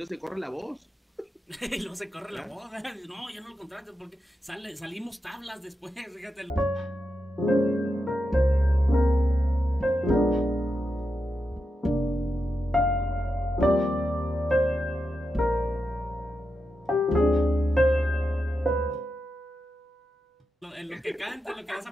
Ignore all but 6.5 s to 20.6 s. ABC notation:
X:1
M:4/4
L:1/8
Q:"Swing" 1/4=68
K:Eb
V:1 name="Upright piano"
_d2 c B c B2 c | B2 z4 f2 | d2 c2 B3 G | A c2 _c4 z |]
V:2 name="Upright piano"
z2 [F,A,B,_D]3 [B,C]3 | [F,A,_CD]4 [B,D]4 | [F,G,B,C]8 | [F,A,CD]4 z4 |]
V:3 name="Upright bass" clef=bass
_G,,4 _D,,3 F,, | B,,,3 z F,,,4 | E,,4 B,,,4 | D,,4 z4 |]